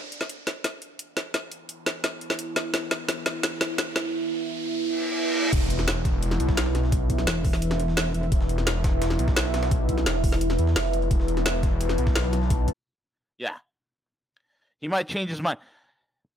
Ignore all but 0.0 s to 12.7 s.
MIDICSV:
0, 0, Header, 1, 8, 480
1, 0, Start_track
1, 0, Tempo, 348837
1, 1847, Time_signature, 4, 2, 24, 8
1, 17521, End_track
2, 0, Start_track
2, 0, Title_t, "Ambient pad"
2, 0, Program_c, 0, 92
2, 0, Note_on_c, 0, 64, 79
2, 0, Note_on_c, 0, 71, 69
2, 0, Note_on_c, 0, 76, 87
2, 7551, Note_off_c, 0, 64, 0
2, 7551, Note_off_c, 0, 76, 0
2, 7552, Note_off_c, 0, 71, 0
2, 7606, Note_on_c, 0, 64, 79
2, 7607, Note_on_c, 0, 71, 73
2, 7607, Note_on_c, 0, 76, 91
2, 15256, Note_off_c, 0, 76, 0
2, 15287, Note_on_c, 0, 81, 95
2, 17521, Note_off_c, 0, 64, 0
2, 17521, Note_off_c, 0, 71, 0
2, 17521, Note_off_c, 0, 81, 0
2, 17521, End_track
3, 0, Start_track
3, 0, Title_t, "Detuned saw bass"
3, 0, Program_c, 1, 39
3, 7606, Note_on_c, 1, 28, 97
3, 8787, Note_off_c, 1, 28, 0
3, 8807, Note_on_c, 1, 35, 98
3, 9988, Note_off_c, 1, 35, 0
3, 11447, Note_on_c, 1, 28, 103
3, 12628, Note_off_c, 1, 28, 0
3, 12648, Note_on_c, 1, 35, 103
3, 13828, Note_off_c, 1, 35, 0
3, 13848, Note_on_c, 1, 28, 107
3, 14548, Note_off_c, 1, 28, 0
3, 14568, Note_on_c, 1, 40, 102
3, 14788, Note_off_c, 1, 40, 0
3, 14808, Note_on_c, 1, 29, 98
3, 15268, Note_off_c, 1, 29, 0
3, 15287, Note_on_c, 1, 28, 96
3, 16468, Note_off_c, 1, 28, 0
3, 16487, Note_on_c, 1, 35, 103
3, 17521, Note_off_c, 1, 35, 0
3, 17521, End_track
4, 0, Start_track
4, 0, Title_t, "Wobble bass"
4, 0, Program_c, 2, 39
4, 10007, Note_on_c, 2, 28, 96
4, 11188, Note_off_c, 2, 28, 0
4, 11207, Note_on_c, 2, 28, 101
4, 11428, Note_off_c, 2, 28, 0
4, 17521, End_track
5, 0, Start_track
5, 0, Title_t, "Impact"
5, 0, Program_c, 3, 103
5, 7606, Note_on_c, 3, 60, 77
5, 9526, Note_off_c, 3, 60, 0
5, 17521, End_track
6, 0, Start_track
6, 0, Title_t, "Reverse cymbal"
6, 0, Program_c, 4, 119
6, 6646, Note_on_c, 4, 60, 78
6, 7606, Note_off_c, 4, 60, 0
6, 17521, End_track
7, 0, Start_track
7, 0, Title_t, "Riser"
7, 0, Program_c, 5, 103
7, 0, Note_on_c, 5, 60, 75
7, 7607, Note_off_c, 5, 60, 0
7, 17521, End_track
8, 0, Start_track
8, 0, Title_t, "Drums"
8, 166, Note_on_c, 9, 42, 65
8, 286, Note_on_c, 9, 38, 44
8, 303, Note_off_c, 9, 42, 0
8, 406, Note_on_c, 9, 42, 90
8, 423, Note_off_c, 9, 38, 0
8, 543, Note_off_c, 9, 42, 0
8, 646, Note_on_c, 9, 38, 51
8, 646, Note_on_c, 9, 42, 68
8, 783, Note_off_c, 9, 38, 0
8, 783, Note_off_c, 9, 42, 0
8, 885, Note_on_c, 9, 38, 55
8, 885, Note_on_c, 9, 42, 95
8, 1023, Note_off_c, 9, 38, 0
8, 1023, Note_off_c, 9, 42, 0
8, 1126, Note_on_c, 9, 42, 66
8, 1263, Note_off_c, 9, 42, 0
8, 1365, Note_on_c, 9, 42, 99
8, 1502, Note_off_c, 9, 42, 0
8, 1605, Note_on_c, 9, 38, 54
8, 1605, Note_on_c, 9, 42, 66
8, 1743, Note_off_c, 9, 38, 0
8, 1743, Note_off_c, 9, 42, 0
8, 1846, Note_on_c, 9, 38, 56
8, 1846, Note_on_c, 9, 42, 88
8, 1983, Note_off_c, 9, 38, 0
8, 1983, Note_off_c, 9, 42, 0
8, 2085, Note_on_c, 9, 42, 64
8, 2223, Note_off_c, 9, 42, 0
8, 2325, Note_on_c, 9, 42, 95
8, 2463, Note_off_c, 9, 42, 0
8, 2565, Note_on_c, 9, 38, 64
8, 2565, Note_on_c, 9, 42, 65
8, 2703, Note_off_c, 9, 38, 0
8, 2703, Note_off_c, 9, 42, 0
8, 2805, Note_on_c, 9, 38, 68
8, 2805, Note_on_c, 9, 42, 92
8, 2943, Note_off_c, 9, 38, 0
8, 2943, Note_off_c, 9, 42, 0
8, 3046, Note_on_c, 9, 42, 66
8, 3166, Note_on_c, 9, 38, 60
8, 3183, Note_off_c, 9, 42, 0
8, 3286, Note_on_c, 9, 42, 98
8, 3303, Note_off_c, 9, 38, 0
8, 3423, Note_off_c, 9, 42, 0
8, 3525, Note_on_c, 9, 38, 69
8, 3525, Note_on_c, 9, 42, 62
8, 3663, Note_off_c, 9, 38, 0
8, 3663, Note_off_c, 9, 42, 0
8, 3766, Note_on_c, 9, 38, 75
8, 3766, Note_on_c, 9, 42, 86
8, 3903, Note_off_c, 9, 38, 0
8, 3903, Note_off_c, 9, 42, 0
8, 4006, Note_on_c, 9, 38, 75
8, 4006, Note_on_c, 9, 42, 62
8, 4144, Note_off_c, 9, 38, 0
8, 4144, Note_off_c, 9, 42, 0
8, 4246, Note_on_c, 9, 38, 81
8, 4246, Note_on_c, 9, 42, 96
8, 4383, Note_off_c, 9, 38, 0
8, 4383, Note_off_c, 9, 42, 0
8, 4485, Note_on_c, 9, 38, 81
8, 4485, Note_on_c, 9, 42, 63
8, 4623, Note_off_c, 9, 38, 0
8, 4623, Note_off_c, 9, 42, 0
8, 4725, Note_on_c, 9, 38, 89
8, 4725, Note_on_c, 9, 42, 92
8, 4863, Note_off_c, 9, 38, 0
8, 4863, Note_off_c, 9, 42, 0
8, 4966, Note_on_c, 9, 38, 84
8, 4966, Note_on_c, 9, 42, 65
8, 5104, Note_off_c, 9, 38, 0
8, 5104, Note_off_c, 9, 42, 0
8, 5206, Note_on_c, 9, 38, 91
8, 5206, Note_on_c, 9, 42, 96
8, 5344, Note_off_c, 9, 38, 0
8, 5344, Note_off_c, 9, 42, 0
8, 5446, Note_on_c, 9, 38, 82
8, 5446, Note_on_c, 9, 42, 61
8, 5584, Note_off_c, 9, 38, 0
8, 5584, Note_off_c, 9, 42, 0
8, 7606, Note_on_c, 9, 36, 116
8, 7606, Note_on_c, 9, 42, 95
8, 7606, Note_on_c, 9, 49, 102
8, 7726, Note_on_c, 9, 38, 41
8, 7743, Note_off_c, 9, 36, 0
8, 7744, Note_off_c, 9, 42, 0
8, 7744, Note_off_c, 9, 49, 0
8, 7846, Note_on_c, 9, 42, 69
8, 7863, Note_off_c, 9, 38, 0
8, 7966, Note_on_c, 9, 40, 36
8, 7983, Note_off_c, 9, 42, 0
8, 8085, Note_on_c, 9, 38, 116
8, 8085, Note_on_c, 9, 42, 93
8, 8086, Note_off_c, 9, 38, 0
8, 8086, Note_off_c, 9, 42, 0
8, 8086, Note_on_c, 9, 38, 116
8, 8086, Note_on_c, 9, 42, 99
8, 8104, Note_off_c, 9, 40, 0
8, 8224, Note_off_c, 9, 38, 0
8, 8224, Note_off_c, 9, 42, 0
8, 8325, Note_on_c, 9, 38, 51
8, 8325, Note_on_c, 9, 42, 68
8, 8326, Note_off_c, 9, 42, 0
8, 8326, Note_on_c, 9, 36, 116
8, 8326, Note_on_c, 9, 42, 70
8, 8463, Note_off_c, 9, 38, 0
8, 8464, Note_off_c, 9, 36, 0
8, 8464, Note_off_c, 9, 42, 0
8, 8566, Note_on_c, 9, 42, 99
8, 8687, Note_on_c, 9, 40, 51
8, 8704, Note_off_c, 9, 42, 0
8, 8805, Note_on_c, 9, 42, 72
8, 8806, Note_off_c, 9, 42, 0
8, 8806, Note_on_c, 9, 42, 69
8, 8824, Note_off_c, 9, 40, 0
8, 8924, Note_on_c, 9, 38, 56
8, 8926, Note_on_c, 9, 36, 97
8, 8944, Note_off_c, 9, 42, 0
8, 9044, Note_off_c, 9, 38, 0
8, 9044, Note_on_c, 9, 38, 118
8, 9044, Note_on_c, 9, 42, 91
8, 9046, Note_off_c, 9, 38, 0
8, 9046, Note_off_c, 9, 42, 0
8, 9046, Note_on_c, 9, 38, 120
8, 9046, Note_on_c, 9, 42, 103
8, 9064, Note_off_c, 9, 36, 0
8, 9165, Note_off_c, 9, 38, 0
8, 9165, Note_on_c, 9, 38, 56
8, 9183, Note_off_c, 9, 42, 0
8, 9286, Note_on_c, 9, 40, 35
8, 9286, Note_on_c, 9, 42, 66
8, 9303, Note_off_c, 9, 38, 0
8, 9406, Note_on_c, 9, 38, 39
8, 9424, Note_off_c, 9, 40, 0
8, 9424, Note_off_c, 9, 42, 0
8, 9525, Note_on_c, 9, 42, 90
8, 9526, Note_off_c, 9, 42, 0
8, 9526, Note_on_c, 9, 36, 126
8, 9526, Note_on_c, 9, 42, 94
8, 9544, Note_off_c, 9, 38, 0
8, 9664, Note_off_c, 9, 36, 0
8, 9664, Note_off_c, 9, 42, 0
8, 9766, Note_on_c, 9, 36, 70
8, 9766, Note_on_c, 9, 42, 71
8, 9886, Note_on_c, 9, 40, 37
8, 9903, Note_off_c, 9, 36, 0
8, 9903, Note_off_c, 9, 42, 0
8, 10005, Note_on_c, 9, 38, 120
8, 10005, Note_on_c, 9, 42, 89
8, 10023, Note_off_c, 9, 40, 0
8, 10143, Note_off_c, 9, 38, 0
8, 10143, Note_off_c, 9, 42, 0
8, 10245, Note_on_c, 9, 46, 77
8, 10246, Note_on_c, 9, 36, 111
8, 10246, Note_on_c, 9, 42, 71
8, 10366, Note_on_c, 9, 38, 39
8, 10383, Note_off_c, 9, 42, 0
8, 10383, Note_off_c, 9, 46, 0
8, 10384, Note_off_c, 9, 36, 0
8, 10486, Note_on_c, 9, 42, 90
8, 10504, Note_off_c, 9, 38, 0
8, 10606, Note_on_c, 9, 38, 49
8, 10607, Note_on_c, 9, 40, 49
8, 10624, Note_off_c, 9, 42, 0
8, 10726, Note_on_c, 9, 42, 69
8, 10744, Note_off_c, 9, 38, 0
8, 10744, Note_off_c, 9, 40, 0
8, 10847, Note_on_c, 9, 38, 40
8, 10864, Note_off_c, 9, 42, 0
8, 10966, Note_off_c, 9, 38, 0
8, 10966, Note_on_c, 9, 38, 120
8, 10966, Note_on_c, 9, 46, 81
8, 10967, Note_off_c, 9, 38, 0
8, 10967, Note_on_c, 9, 38, 127
8, 10967, Note_on_c, 9, 42, 98
8, 11087, Note_off_c, 9, 38, 0
8, 11087, Note_on_c, 9, 38, 47
8, 11104, Note_off_c, 9, 46, 0
8, 11105, Note_off_c, 9, 42, 0
8, 11206, Note_on_c, 9, 42, 73
8, 11207, Note_off_c, 9, 42, 0
8, 11207, Note_on_c, 9, 42, 66
8, 11224, Note_off_c, 9, 38, 0
8, 11326, Note_off_c, 9, 42, 0
8, 11326, Note_on_c, 9, 42, 46
8, 11446, Note_off_c, 9, 42, 0
8, 11446, Note_on_c, 9, 42, 97
8, 11447, Note_off_c, 9, 42, 0
8, 11447, Note_on_c, 9, 36, 123
8, 11447, Note_on_c, 9, 42, 93
8, 11567, Note_on_c, 9, 38, 41
8, 11584, Note_off_c, 9, 36, 0
8, 11584, Note_off_c, 9, 42, 0
8, 11687, Note_on_c, 9, 42, 70
8, 11704, Note_off_c, 9, 38, 0
8, 11807, Note_on_c, 9, 40, 36
8, 11825, Note_off_c, 9, 42, 0
8, 11927, Note_on_c, 9, 38, 125
8, 11927, Note_on_c, 9, 42, 93
8, 11945, Note_off_c, 9, 40, 0
8, 12064, Note_off_c, 9, 38, 0
8, 12064, Note_off_c, 9, 42, 0
8, 12167, Note_on_c, 9, 36, 120
8, 12167, Note_on_c, 9, 38, 106
8, 12167, Note_on_c, 9, 42, 81
8, 12304, Note_off_c, 9, 36, 0
8, 12305, Note_off_c, 9, 38, 0
8, 12305, Note_off_c, 9, 42, 0
8, 12407, Note_on_c, 9, 38, 108
8, 12407, Note_on_c, 9, 42, 93
8, 12527, Note_on_c, 9, 40, 50
8, 12544, Note_off_c, 9, 38, 0
8, 12544, Note_off_c, 9, 42, 0
8, 12646, Note_on_c, 9, 42, 67
8, 12647, Note_off_c, 9, 42, 0
8, 12647, Note_on_c, 9, 42, 74
8, 12664, Note_off_c, 9, 40, 0
8, 12767, Note_on_c, 9, 36, 108
8, 12767, Note_on_c, 9, 38, 55
8, 12784, Note_off_c, 9, 42, 0
8, 12886, Note_off_c, 9, 38, 0
8, 12886, Note_on_c, 9, 38, 127
8, 12886, Note_on_c, 9, 42, 91
8, 12887, Note_off_c, 9, 38, 0
8, 12887, Note_off_c, 9, 42, 0
8, 12887, Note_on_c, 9, 38, 117
8, 12887, Note_on_c, 9, 42, 92
8, 12905, Note_off_c, 9, 36, 0
8, 13007, Note_off_c, 9, 38, 0
8, 13007, Note_on_c, 9, 38, 57
8, 13024, Note_off_c, 9, 42, 0
8, 13126, Note_off_c, 9, 38, 0
8, 13126, Note_on_c, 9, 38, 104
8, 13126, Note_on_c, 9, 40, 32
8, 13126, Note_on_c, 9, 42, 83
8, 13247, Note_off_c, 9, 38, 0
8, 13247, Note_off_c, 9, 42, 0
8, 13247, Note_on_c, 9, 38, 101
8, 13247, Note_on_c, 9, 42, 82
8, 13264, Note_off_c, 9, 40, 0
8, 13366, Note_off_c, 9, 42, 0
8, 13366, Note_on_c, 9, 42, 90
8, 13367, Note_on_c, 9, 36, 122
8, 13384, Note_off_c, 9, 38, 0
8, 13504, Note_off_c, 9, 42, 0
8, 13505, Note_off_c, 9, 36, 0
8, 13606, Note_on_c, 9, 42, 69
8, 13607, Note_off_c, 9, 42, 0
8, 13607, Note_on_c, 9, 36, 70
8, 13607, Note_on_c, 9, 42, 64
8, 13726, Note_on_c, 9, 40, 33
8, 13744, Note_off_c, 9, 42, 0
8, 13745, Note_off_c, 9, 36, 0
8, 13846, Note_on_c, 9, 38, 127
8, 13846, Note_on_c, 9, 42, 88
8, 13847, Note_off_c, 9, 38, 0
8, 13847, Note_off_c, 9, 42, 0
8, 13847, Note_on_c, 9, 38, 122
8, 13847, Note_on_c, 9, 42, 90
8, 13864, Note_off_c, 9, 40, 0
8, 13984, Note_off_c, 9, 38, 0
8, 13984, Note_off_c, 9, 42, 0
8, 14086, Note_on_c, 9, 42, 73
8, 14087, Note_on_c, 9, 36, 112
8, 14087, Note_on_c, 9, 46, 79
8, 14207, Note_on_c, 9, 38, 37
8, 14224, Note_off_c, 9, 42, 0
8, 14224, Note_off_c, 9, 46, 0
8, 14225, Note_off_c, 9, 36, 0
8, 14326, Note_on_c, 9, 42, 86
8, 14344, Note_off_c, 9, 38, 0
8, 14446, Note_on_c, 9, 38, 49
8, 14447, Note_on_c, 9, 40, 47
8, 14464, Note_off_c, 9, 42, 0
8, 14566, Note_on_c, 9, 42, 70
8, 14584, Note_off_c, 9, 38, 0
8, 14584, Note_off_c, 9, 40, 0
8, 14687, Note_on_c, 9, 38, 40
8, 14704, Note_off_c, 9, 42, 0
8, 14806, Note_off_c, 9, 38, 0
8, 14806, Note_on_c, 9, 38, 113
8, 14806, Note_on_c, 9, 42, 90
8, 14806, Note_on_c, 9, 46, 85
8, 14927, Note_off_c, 9, 38, 0
8, 14927, Note_on_c, 9, 38, 50
8, 14943, Note_off_c, 9, 42, 0
8, 14944, Note_off_c, 9, 46, 0
8, 15046, Note_on_c, 9, 42, 60
8, 15048, Note_off_c, 9, 42, 0
8, 15048, Note_on_c, 9, 42, 73
8, 15064, Note_off_c, 9, 38, 0
8, 15167, Note_off_c, 9, 42, 0
8, 15167, Note_on_c, 9, 42, 45
8, 15285, Note_off_c, 9, 42, 0
8, 15285, Note_on_c, 9, 42, 86
8, 15287, Note_off_c, 9, 42, 0
8, 15287, Note_on_c, 9, 36, 119
8, 15287, Note_on_c, 9, 42, 92
8, 15407, Note_on_c, 9, 38, 41
8, 15424, Note_off_c, 9, 36, 0
8, 15425, Note_off_c, 9, 42, 0
8, 15526, Note_on_c, 9, 42, 60
8, 15527, Note_off_c, 9, 42, 0
8, 15527, Note_on_c, 9, 42, 71
8, 15545, Note_off_c, 9, 38, 0
8, 15645, Note_on_c, 9, 40, 33
8, 15665, Note_off_c, 9, 42, 0
8, 15765, Note_on_c, 9, 38, 120
8, 15765, Note_on_c, 9, 42, 94
8, 15766, Note_off_c, 9, 38, 0
8, 15766, Note_off_c, 9, 42, 0
8, 15766, Note_on_c, 9, 38, 123
8, 15766, Note_on_c, 9, 42, 93
8, 15783, Note_off_c, 9, 40, 0
8, 15903, Note_off_c, 9, 38, 0
8, 15903, Note_off_c, 9, 42, 0
8, 16006, Note_on_c, 9, 36, 115
8, 16006, Note_on_c, 9, 38, 54
8, 16006, Note_on_c, 9, 42, 69
8, 16144, Note_off_c, 9, 36, 0
8, 16144, Note_off_c, 9, 38, 0
8, 16144, Note_off_c, 9, 42, 0
8, 16246, Note_on_c, 9, 42, 90
8, 16366, Note_on_c, 9, 40, 48
8, 16384, Note_off_c, 9, 42, 0
8, 16486, Note_on_c, 9, 42, 69
8, 16503, Note_off_c, 9, 40, 0
8, 16606, Note_on_c, 9, 36, 101
8, 16606, Note_on_c, 9, 38, 56
8, 16624, Note_off_c, 9, 42, 0
8, 16726, Note_off_c, 9, 38, 0
8, 16726, Note_on_c, 9, 38, 115
8, 16726, Note_on_c, 9, 42, 91
8, 16744, Note_off_c, 9, 36, 0
8, 16846, Note_off_c, 9, 38, 0
8, 16846, Note_on_c, 9, 38, 56
8, 16864, Note_off_c, 9, 42, 0
8, 16965, Note_on_c, 9, 40, 31
8, 16965, Note_on_c, 9, 42, 60
8, 16967, Note_off_c, 9, 42, 0
8, 16967, Note_on_c, 9, 42, 67
8, 16984, Note_off_c, 9, 38, 0
8, 17086, Note_on_c, 9, 38, 37
8, 17103, Note_off_c, 9, 40, 0
8, 17104, Note_off_c, 9, 42, 0
8, 17205, Note_on_c, 9, 42, 91
8, 17206, Note_on_c, 9, 36, 114
8, 17207, Note_off_c, 9, 42, 0
8, 17207, Note_on_c, 9, 42, 93
8, 17224, Note_off_c, 9, 38, 0
8, 17344, Note_off_c, 9, 36, 0
8, 17344, Note_off_c, 9, 42, 0
8, 17446, Note_on_c, 9, 36, 64
8, 17446, Note_on_c, 9, 42, 64
8, 17447, Note_off_c, 9, 42, 0
8, 17447, Note_on_c, 9, 42, 73
8, 17521, Note_off_c, 9, 36, 0
8, 17521, Note_off_c, 9, 42, 0
8, 17521, End_track
0, 0, End_of_file